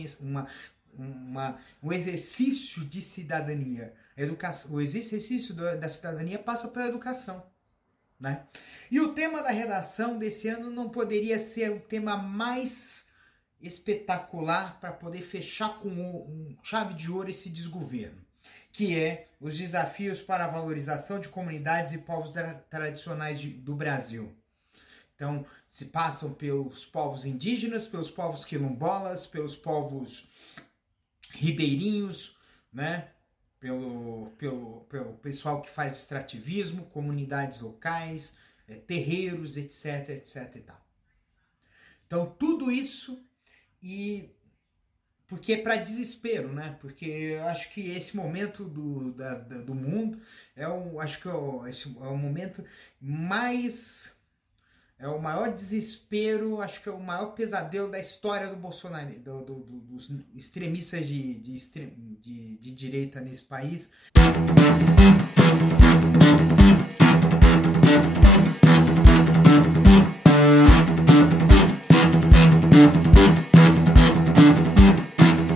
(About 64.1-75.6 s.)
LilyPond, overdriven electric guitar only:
\new Staff \with { instrumentName = "Overdriven electric guitar" } { \clef bass \time 4/4 \key e \minor \tempo 4 = 147 <e, e>16 e,16 e,16 e,16 <d d'>16 e,16 e,16 e,16 <g, g>16 e,16 r8 <e, e>16 e,16 e,16 e,16 | <e, e>16 e,16 e,16 e,16 <d d'>16 e,16 e,16 e,16 <g, g>16 e,16 r8 <e, e>16 e,16 e,16 e,16 | <e, e>16 e,16 e,16 e,16 <d d'>16 e,16 e,16 e,16 <g, g>16 e,16 r8 <e, e>16 e,16 e,16 e,16 | <e, e>16 e,16 e,16 e,16 <d d'>16 e,16 e,16 e,16 <g, g>16 e,16 r8 <d d'>4 |
<e, e>16 e,16 e,16 e,16 <d d'>16 e,16 e,16 e,16 <g, g>16 e,16 r8 <e, e>16 e,16 e,16 e,16 | <e, e>16 e,16 e,16 e,16 <d d'>16 e,16 e,16 e,16 <g, g>16 e,16 r8 <e, e>16 e,16 e,16 e,16 | <e, e>16 e,16 e,16 e,16 <d d'>16 e,16 e,16 e,16 <g, g>16 e,16 r8 <e, e>16 e,16 e,16 e,16 | }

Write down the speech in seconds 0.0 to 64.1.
uma, uma, um exercício de cidadania. Educação, o exercício da cidadania passa pela educação. Né? E o tema da redação desse ano não poderia ser o tema mais espetacular para poder fechar com um, chave de ouro esse desgoverno, que é os desafios para a valorização de comunidades e povos tradicionais de, do Brasil. Então, se passam pelos povos indígenas, pelos povos quilombolas, pelos povos ribeirinhos, né? Pelo, pelo, pelo pessoal que faz extrativismo, comunidades locais, é, terreiros, etc, etc e tal. Então, tudo isso e porque é para desespero, né? Porque eu acho que esse momento do, da, do mundo é o, acho que é o, esse é o momento mais é o maior desespero, acho que é o maior pesadelo da história do Bolsonaro, do, do, do, dos extremistas de, de, de, de direita nesse país,